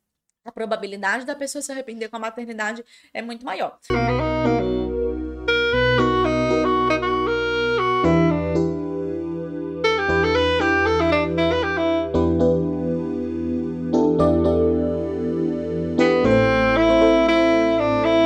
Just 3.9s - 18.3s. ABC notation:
X:1
M:4/4
L:1/16
Q:"Swing 16ths" 1/4=117
K:Ephr
V:1 name="FM electric piano"
[B,^D^F^A]3 z [B,DFA]4- [B,DFA] z6 z | [B,^D^F^A]3 z [B,DFA]4- [B,DFA] z6 z | [DEGB]3 z [DEGB]4- [DEGB] z6 z | [DEGB]3 z [DEGB]4- [DEGB] z6 z |
[B,DEGB] z [B,DEGB]4- [B,DEGB] z6 z [B,DEGA] z | [B,DEGd] z [B,DEGd]4- [B,DEGd] z6 z [B,DEGB] z | [A,CEABc]3 z2 [A,CEAc] [A,CEAc]4- [A,CEAc] z4 z |]
V:2 name="FM electric piano" clef=bass
[B,,,B,,]12- [B,,,B,,]2 [B,,,B,,]2- | [B,,,B,,]12- [B,,,B,,]2 z2 | [E,,E,]16 | [E,,E,]16 |
[E,,E,]16 | [E,,E,]16 | [A,,,A,,]16 |]
V:3 name="Tenor saxophone"
^A, B, ^D2 A, ^F,2 z4 z ^A2 B2 | ^F2 ^D3 F2 D F2 ^A4 F2 | E2 D2 z8 z2 A G- | G A B2 G2 A E D2 E B G E2 z |
z16 | z12 z2 B,2 | C4 E4 E4 D2 E2 |]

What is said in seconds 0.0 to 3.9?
a probabilidade da pessoa se arrepender com a maternidade é muito maior.